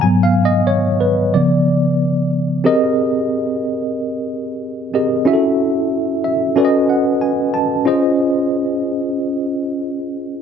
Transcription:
\new Staff \with { instrumentName = "Tine electric piano" } { \time 4/4 \key cis \mixolydian \tempo 4 = 92 << { \tuplet 3/2 { gis''8 eis''8 dis''8 } cis''8 b'8 d''8 r4. | \key des \lydian r1 | r4. fes''8 aes''8 fis''8 aes''8 a''8 | r1 | } \\ { <gis, fis b>2 <cis eis b>2 | <c' g' aes' bes' ees''>2.~ <c' g' aes' bes' ees''>8 <c' g' aes' bes' ees''>8 | <des' fes' ges' aes' a' fes''>2 <cis' fis' a' b' d'' dis''>2 | <des' f' aes' c'' ees''>1 | } >> }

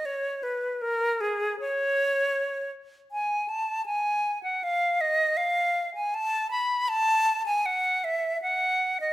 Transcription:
\new Staff \with { instrumentName = "Flute" } { \time 4/4 \key cis \dorian \tempo 4 = 79 cis''8 b'8 ais'8 gis'8 cis''4. r8 | \key a \lydian gis''8 a''8 gis''8. fis''16 f''8 dis''8 f''8. gis''16 | a''8 b''8 a''8. gis''16 fis''8 e''8 fis''8. dis''16 | }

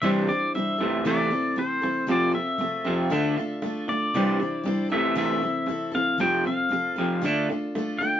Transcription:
<<
  \new Staff \with { instrumentName = "Pedal steel guitar" } { \time 4/4 \key c \major \tempo 4 = 117 e''8 d''8 e''4 d''4 c''4 | d''8 e''2. d''8~ | d''4. e''8 e''4. f''8 | g''8 f''2 r4 g''8 | }
  \new Staff \with { instrumentName = "Steel-string acoustic guitar" } { \time 4/4 \key c \major <c e g d' e' c''>8 <g d' e' c''>8 <g d' e' c''>8 <a c' e' a'>8 <c e a c' e' a'>8 <a c' e' a'>8 <a c' e' a'>8 <a c' e' a'>8 | <f a c' f' a'>8 <c' f' a'>8 <a c' f' a'>8 <c' f' a'>8 <d a d' f' a'>8 <d' f' a'>8 <a d' f' a'>8 <d' f' a'>8 | <c e g d' e' c''>8 <g d' e' c''>8 <g d' e' c''>8 <a c' e' a'>8 <c e a c' e' a'>8 <a c' e' a'>8 <a c' e' a'>8 <a c' e' a'>8 | <f a c' f' a'>8 <c' f' a'>8 <a c' f' a'>8 <c' f' a'>8 <d a d' f' a'>8 <d' f' a'>8 <a d' f' a'>8 <d' f' a'>8 | }
  \new Staff \with { instrumentName = "Clean electric guitar" } { \clef bass \time 4/4 \key c \major <c e g>8 <c e>8 <c e>8 <c e a>8 <c e a>8 <c e>8 <c e>8 <c e>8 | <f, c f>8 <f, c>8 <f, c>8 <f, c f>8 <d a d'>8 <d a>8 <d a>8 <d a>8 | <c e g>8 <c e>8 <c e>8 <c e a>8 <c e a>8 <c e>8 <c e>8 <c e>8 | <f, c f>8 <f, c>8 <f, c>8 <f, c f>8 <d a d'>8 <d a>8 <d a>8 <d a>8 | }
>>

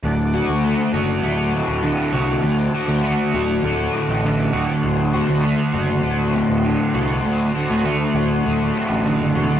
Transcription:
<<
  \new Staff \with { instrumentName = "Transistor combo organ" } { \time 4/4 \key d \mixolydian \tempo 4 = 100 << { d'''1~ | d'''1 | c'''1~ | c'''1 | } \\ { <a' fis''>1~ | <a' fis''>1~ | <a' fis''>1~ | <a' fis''>1 | } >> }
  \new Staff \with { instrumentName = "Overdriven electric guitar" } { \time 4/4 \key d \mixolydian d,8 fis'8 a8 fis'8 a8 a,8 d8 fis'8 | d,8 fis'8 a8 fis'8 a8 a,8 d8 fis'8 | d,8 fis'8 a8 fis'8 a8 a,8 d8 fis'8 | d,8 fis'8 a8 fis'8 a8 a,8 d8 fis'8 | }
  \new Staff \with { instrumentName = "Picked electric bass" } { \clef bass \time 4/4 \key d \mixolydian d,,8. d,8 r16 fis,,8 d,,8. d,,8 r16 c,8 | d,8 r16 d,8 r16 d,,8 d,,8 r16 a,,8. d,,16 r16 | d,,8. d,8 r16 fis,,8 d,,8. d,,8 r16 c,8 | d,8 r16 d,8 r16 d,,8 d,,8 r16 a,,8 fis,,16 e,,16 d,,16 | }
>>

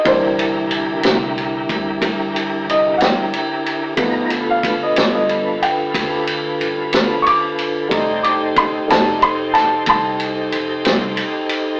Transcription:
<<
  \new Staff \with { instrumentName = "Upright piano" } { \time 12/8 \key g \dorian \tempo 4. = 61 c''2. r4 ees''8 <fis'' g''>4.~ | <fis'' g''>8. f''8 ees''8 ees''8. g''2 r8 <des''' d'''>4 | r8 d'''8 c'''8 a''8 c'''8 a''8 <a'' c'''>8 r2 r8 | }
  \new Staff \with { instrumentName = "Upright piano" } { \time 12/8 \key g \dorian <e bes d'>4. r1 r8 | <f a b>1. | <g a ees'>4. <g a ees'>8 r1 | }
  \new Staff \with { instrumentName = "Tonewheel organ" } { \time 12/8 \key g \dorian <d e' g' bes'>1. | <ees' f' b' bes''>8 <d f' a' b'>1~ <d f' a' b'>4. | <ees' g' a' c''>1. | }
  \new Staff \with { instrumentName = "Upright bass" } { \clef bass \time 12/8 \key g \dorian c,4. c,4 c,8 g,4 c,8 g,8 r4 | g,,4. g,,4 g,,8 d,4 g,,8 d,8 r4 | f,,4. f,,4 f,,8 c,4 f,,8 c,8 r4 | }
  \new DrumStaff \with { instrumentName = "Drums" } \drummode { \time 12/8 <bd cymr>8 cymr8 cymr8 <cymr sn>8 cymr8 <bd cymr>8 <bd cymr>8 cymr8 cymr8 <cymr sn>8 cymr8 cymr8 | <bd cymr>8 cymr8 <bd cymr>8 <cymr sn>8 cymr8 cymr8 <bd cymr>8 cymr8 cymr8 <cymr sn>8 cymr8 cymr8 | <bd cymr>8 cymr8 <bd cymr>8 <cymr sn>8 cymr8 <cymr sn>8 <bd cymr>8 cymr8 cymr8 <cymr sn>8 cymr8 cymr8 | }
>>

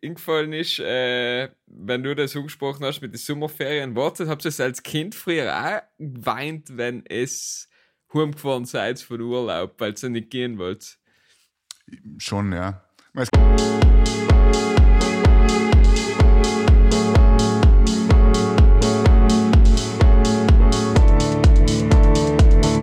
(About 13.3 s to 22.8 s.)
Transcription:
<<
  \new Staff \with { instrumentName = "Grand piano" } { \time 4/4 \key fis \minor \tempo 4 = 126 <a cis' fis' gis'>2 <a cis' fis' gis'>4. <a cis' fis' gis'>8 | <a cis' fis' gis'>2 <a cis' fis' gis'>4. <a cis' fis' gis'>8 | <a cis' fis' gis'>2 <a cis' fis' gis'>4. <a cis' fis' gis'>8 | <a cis' fis' gis'>2 <a cis' fis' gis'>4~ <a cis' fis' gis'>16 <a cis' fis' gis'>8. |
<d a d' e' a'>2 <d a d' e' a'>4. <d a d' e' a'>8 | }
  \new Staff \with { instrumentName = "String section" } { \clef bass \time 4/4 \key fis \minor << { gis'1~ | gis'1 | a1~ | a1 |
e1 | } \\ { <a, fis>1~ | <a, fis>1~ | <a, fis>1~ | <a, fis>1 |
d,1 | } >> }
  \new DrumStaff \with { instrumentName = "Drums" } \drummode { \time 4/4 bd8 hho8 bd8 hho8 bd8 hho8 bd8 hho8 | bd8 hho8 bd16 hho16 hho8 bd8 hho8 bd8 hho8 | bd8 hho8 bd8 hho8 bd8 hho8 bd8 hho8 | bd8 hho8 bd16 hho16 hho8 bd8 hho8 bd8 hho8 |
<hh bd>16 hh16 hho16 hh16 <hh bd>16 hh16 hho16 hh16 <hh bd>16 hh16 hho16 hh16 <hh bd>16 hh16 hho16 hh16 | }
>>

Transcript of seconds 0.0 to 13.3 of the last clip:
eingefallen ist, äh, wenn du das angesprochen hast mit den Sommerferien, wartet, habt ihr es als Kind früher auch geweint, wenn es heimgefahren seid von Urlaub, weil ihr nicht gehen wollt? Schon, ja. Es